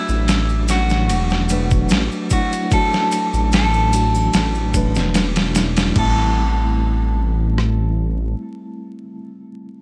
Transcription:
Already playing: F#3 A3 D4 E4 F#4
0.09 A1, maracas
0.28 snare, ride, maracas
0.49 maracas
0.68 F#3 A3 D4 F#4, snare, ride, maracas
0.89 snare, maracas
1.09 E1, ride, maracas
1.30 snare, maracas
1.49 F#3 A3 D4 B4, ride, maracas
1.70 kick, maracas
1.89 A1, snare, ride, maracas
2.12 maracas
2.30 F#3 A3 D4 E4 F#4, kick, ride, maracas
2.53 ride, maracas
2.71 F#3 A3 D4 F#4 A4, kick, ride, maracas
2.93 snare, maracas
3.12 ride, maracas
3.33 A1, maracas
3.52 A4, snare, ride, maracas
3.74 maracas
3.93 F#3 A3 D4 F#4, ride, maracas
4.15 triangle, maracas
4.33 A1, snare, ride, maracas
4.55 maracas
4.74 F#3 A3 D4 B4, kick, ride, maracas
4.95 E1, snare, maracas
5.14 snare, ride, maracas
5.36 snare, ride, maracas
5.55 F#3 A3 D4 E4, snare, ride, maracas
5.77 snare, ride, maracas
5.94 A1 G3 A3, kick, crash
5.98 C4 E4 A4
7.58 cross-stick

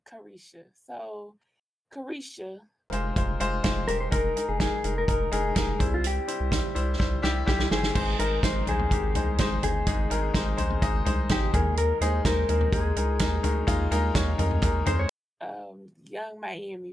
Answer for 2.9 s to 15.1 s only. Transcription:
Already playing: G#3 F4 A#4 C5
2.92 F1 G#3 F4 C5, closed hi-hat
3.16 F1 G#3 F4 C5, kick, closed hi-hat
3.40 F1 G#3 F4 C5, closed hi-hat
3.64 F1 G#3 F4 C5, kick, snare, closed hi-hat
3.88 E1 G#3 F4 G4 A#4, closed hi-hat
4.00 C5
4.11 F1 G#3 D#4 A#4, kick, closed hi-hat
4.36 G#3 D#4 A#4, closed hi-hat
4.49 F1 G#4
4.60 G#3 D#4 G#4 A#4, kick, snare, closed hi-hat
4.84 F1 G#3 D#4 A#4, closed hi-hat
4.98 A#4
5.08 F1 G#3 D#4 A#4, kick, closed hi-hat
5.32 F1 G#3 D#4 G#4 A#4, closed hi-hat
5.55 F1 G#3 D#4 A#4, kick, snare, closed hi-hat
5.79 C2 C3 G3 E4 C5, kick, closed hi-hat
5.94 F4
6.04 G4, closed hi-hat
6.27 G3 E4 C5, closed hi-hat
6.40 C2
6.51 G3 E4 C5, kick, snare, closed hi-hat
6.75 C2 G3 E4 C5, closed hi-hat
6.98 C2 G3 E4 C5, kick, snare
7.22 C2 G3 E4 G4, snare
7.46 C2 G3 E4 G4, kick, snare
7.59 snare
7.71 G1 G3 E4 G#4 C5, snare
7.83 snare
7.95 G#1 G#2 G#3 D#4 C5, kick, crash
8.19 G#1 G#3 D#4 A#4, closed hi-hat
8.43 G#1 G#3 D#4 C5, kick, snare, closed hi-hat
8.67 A#1 G#3 D#4 G#4 C5, closed hi-hat, floor tom
8.79 floor tom
8.91 G#1 G#3 D#4 G4, kick, closed hi-hat
9.15 C2 G#3 D#4 C5, closed hi-hat, floor tom
9.38 G#1 G#3 D#4 C5, kick, snare, closed hi-hat
9.62 G1 G#3 D#4 G#4 C5, closed hi-hat, floor tom
9.87 G#1 G#2 G#3 D#4 G#4, kick, closed hi-hat
10.10 G#1 G#3 D#4 A#4, closed hi-hat
10.34 G#1 G#3 D#4 C5, kick, snare, closed hi-hat
10.57 A#1 G#3 D#4 C5, closed hi-hat, floor tom
10.70 floor tom
10.82 G#1 G#3 D#4 D#5, kick, closed hi-hat
11.05 C2 G#3 D#4 C5, closed hi-hat, floor tom
11.29 G#1 G#3 D#4 G4 C5, kick, snare, closed hi-hat
11.54 D#2 D#3 G#3 D#4 G#4 A#4, kick, closed hi-hat, floor tom
11.77 A#4, closed hi-hat
12.01 D#2 G#3 D#4 G#4 C5, closed hi-hat
12.25 D#2 G#3 D#4 A#4 C5, kick, snare, clap, closed hi-hat
12.49 D#2 G#3 D#4 A#4, closed hi-hat, floor tom
12.61 floor tom
12.72 D#2 G#3 D#4 G#4 A#4, kick, closed hi-hat
12.96 C#2 G#3 D#4 A#4, closed hi-hat
13.19 D#2 G#3 D#4 A#4, kick, snare, clap, closed hi-hat
13.43 D2 D#3 G#3 D#4 A#4, closed hi-hat, floor tom
13.67 D#2 G#3 D#4 F4, kick, closed hi-hat
13.91 D#2 G#3 D#4 A#4, closed hi-hat
14.14 D#2 G#3 D#4 C#5, kick, snare, clap, closed hi-hat
14.20 G4
14.38 F2 G#3 D#4 A#4, closed hi-hat, floor tom
14.51 floor tom
14.62 D#2 G#3 D#4 A#4, kick, clap, closed hi-hat
14.86 F2 G#3 D#4 C5, closed hi-hat, floor tom
14.99 C#5

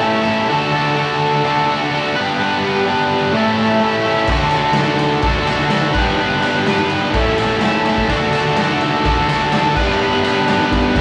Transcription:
0.00 A3 C#4 E4 A4
0.23 E4 A4
0.27 C#4
0.48 D3 D4 F#4
0.53 A4
0.72 F#4 A4
0.77 D4
0.95 D3 D4 F#4
1.00 A4
1.44 D3 D4 F#4
1.48 A4
1.67 F#4 A4
1.71 D4
1.91 D3 D4 F#4 A4
2.15 B3 D4 B4
2.20 G3
2.38 G3 B3 D4
2.43 B4
2.63 B3 B4
2.67 D4
2.86 G3 B3 D4
2.91 B4
3.32 A2 A3 C#4 E4
3.37 A4
3.57 E4 A4
3.62 C#4
3.80 A3 C#4 E4
3.84 A4
4.04 E4 A4
4.09 C#4
4.27 D3 D4 F#4, kick, crash
4.32 A4
4.51 F#4 A4, ride
4.56 D4
4.73 D3 D4, snare, ride
4.79 F#4 A4
4.99 ride
5.22 D3 D4 F#4, kick, ride
5.27 A4
5.47 F#4 A4, snare, ride
5.51 D4
5.70 D3 D4 F#4, snare, ride
5.74 A4
5.93 B3 D4 B4, kick, crash
5.98 G3
6.18 G3 B3 D4 B4
6.42 B3 B4, ride
6.47 D4
6.66 G3 B3 D4 B4, snare, ride
6.90 ride
7.13 A2 A3 C#4 E4, kick, ride
7.18 A4
7.38 E4 A4, snare, ride
7.42 C#4
7.61 A3 C#4, snare, ride
7.66 E4 A4
7.85 E4 A4, ride
7.90 C#4
7.98 kick
8.08 D3 D4 F#4, kick, ride
8.12 A4
8.33 F#4 A4, ride
8.37 D4
8.57 D3 D4 F#4, snare, ride
8.62 A4
8.81 ride
9.05 D3 D4 F#4, kick, ride
9.09 A4
9.29 F#4 A4, ride
9.33 D4
9.51 D3 D4 F#4, snare, ride
9.56 A4
9.76 B3 D4 B4, kick, crash
9.80 G3
9.99 G3 B3 D4
10.03 B4
10.24 B3 B4, ride
10.28 D4
10.48 G3 B3 D4, snare, ride
10.52 B4
10.72 kick, ride
10.95 E2 E3 G#3, kick, ride

